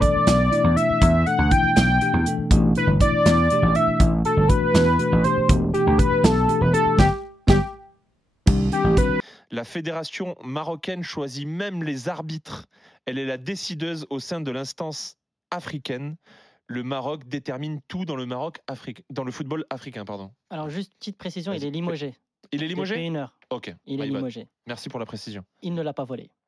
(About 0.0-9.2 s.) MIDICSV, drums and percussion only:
0, 0, Header, 1, 2, 480
1, 0, Start_track
1, 0, Tempo, 497512
1, 975, Time_signature, 6, 3, 24, 8
1, 8878, End_track
2, 0, Start_track
2, 0, Title_t, "Drums"
2, 20, Note_on_c, 9, 36, 67
2, 22, Note_on_c, 9, 42, 53
2, 116, Note_off_c, 9, 36, 0
2, 119, Note_off_c, 9, 42, 0
2, 259, Note_on_c, 9, 42, 78
2, 263, Note_on_c, 9, 38, 96
2, 356, Note_off_c, 9, 42, 0
2, 359, Note_off_c, 9, 38, 0
2, 507, Note_on_c, 9, 42, 65
2, 603, Note_off_c, 9, 42, 0
2, 743, Note_on_c, 9, 42, 56
2, 839, Note_off_c, 9, 42, 0
2, 980, Note_on_c, 9, 42, 78
2, 981, Note_on_c, 9, 36, 88
2, 1076, Note_off_c, 9, 42, 0
2, 1078, Note_off_c, 9, 36, 0
2, 1220, Note_on_c, 9, 42, 50
2, 1317, Note_off_c, 9, 42, 0
2, 1458, Note_on_c, 9, 42, 53
2, 1460, Note_on_c, 9, 36, 73
2, 1554, Note_off_c, 9, 42, 0
2, 1557, Note_off_c, 9, 36, 0
2, 1701, Note_on_c, 9, 42, 74
2, 1705, Note_on_c, 9, 38, 94
2, 1797, Note_off_c, 9, 42, 0
2, 1801, Note_off_c, 9, 38, 0
2, 1941, Note_on_c, 9, 42, 65
2, 2038, Note_off_c, 9, 42, 0
2, 2182, Note_on_c, 9, 42, 67
2, 2279, Note_off_c, 9, 42, 0
2, 2420, Note_on_c, 9, 36, 93
2, 2421, Note_on_c, 9, 42, 85
2, 2517, Note_off_c, 9, 36, 0
2, 2518, Note_off_c, 9, 42, 0
2, 2656, Note_on_c, 9, 42, 51
2, 2753, Note_off_c, 9, 42, 0
2, 2899, Note_on_c, 9, 36, 72
2, 2900, Note_on_c, 9, 42, 66
2, 2996, Note_off_c, 9, 36, 0
2, 2996, Note_off_c, 9, 42, 0
2, 3141, Note_on_c, 9, 42, 81
2, 3145, Note_on_c, 9, 38, 108
2, 3238, Note_off_c, 9, 42, 0
2, 3242, Note_off_c, 9, 38, 0
2, 3380, Note_on_c, 9, 42, 68
2, 3477, Note_off_c, 9, 42, 0
2, 3618, Note_on_c, 9, 42, 60
2, 3715, Note_off_c, 9, 42, 0
2, 3859, Note_on_c, 9, 36, 93
2, 3859, Note_on_c, 9, 42, 69
2, 3955, Note_off_c, 9, 36, 0
2, 3956, Note_off_c, 9, 42, 0
2, 4100, Note_on_c, 9, 42, 55
2, 4196, Note_off_c, 9, 42, 0
2, 4337, Note_on_c, 9, 36, 75
2, 4337, Note_on_c, 9, 42, 59
2, 4433, Note_off_c, 9, 42, 0
2, 4434, Note_off_c, 9, 36, 0
2, 4578, Note_on_c, 9, 42, 74
2, 4582, Note_on_c, 9, 38, 100
2, 4675, Note_off_c, 9, 42, 0
2, 4679, Note_off_c, 9, 38, 0
2, 4818, Note_on_c, 9, 42, 57
2, 4914, Note_off_c, 9, 42, 0
2, 5058, Note_on_c, 9, 42, 60
2, 5155, Note_off_c, 9, 42, 0
2, 5300, Note_on_c, 9, 36, 105
2, 5302, Note_on_c, 9, 42, 72
2, 5397, Note_off_c, 9, 36, 0
2, 5398, Note_off_c, 9, 42, 0
2, 5542, Note_on_c, 9, 42, 59
2, 5638, Note_off_c, 9, 42, 0
2, 5780, Note_on_c, 9, 36, 76
2, 5781, Note_on_c, 9, 42, 56
2, 5877, Note_off_c, 9, 36, 0
2, 5878, Note_off_c, 9, 42, 0
2, 6021, Note_on_c, 9, 42, 76
2, 6025, Note_on_c, 9, 38, 108
2, 6117, Note_off_c, 9, 42, 0
2, 6121, Note_off_c, 9, 38, 0
2, 6263, Note_on_c, 9, 42, 63
2, 6359, Note_off_c, 9, 42, 0
2, 6503, Note_on_c, 9, 42, 67
2, 6599, Note_off_c, 9, 42, 0
2, 6740, Note_on_c, 9, 36, 80
2, 6745, Note_on_c, 9, 38, 93
2, 6836, Note_off_c, 9, 36, 0
2, 6841, Note_off_c, 9, 38, 0
2, 7219, Note_on_c, 9, 36, 88
2, 7222, Note_on_c, 9, 38, 86
2, 7316, Note_off_c, 9, 36, 0
2, 7319, Note_off_c, 9, 38, 0
2, 8172, Note_on_c, 9, 49, 90
2, 8176, Note_on_c, 9, 36, 106
2, 8268, Note_off_c, 9, 49, 0
2, 8273, Note_off_c, 9, 36, 0
2, 8413, Note_on_c, 9, 42, 53
2, 8510, Note_off_c, 9, 42, 0
2, 8655, Note_on_c, 9, 36, 78
2, 8655, Note_on_c, 9, 42, 51
2, 8752, Note_off_c, 9, 36, 0
2, 8752, Note_off_c, 9, 42, 0
2, 8878, End_track
0, 0, End_of_file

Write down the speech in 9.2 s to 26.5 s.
La fédération marocaine choisit même les arbitres. Elle est la décideuse au sein de l'instance africaine. Le Maroc détermine tout dans le Maroc Afrique, dans le football africain, pardon. Alors, juste petite précision, il est limogé. Il est Depuis limogé une heure. Ok. Il est limogé. Merci pour la précision. Il ne l'a pas volé.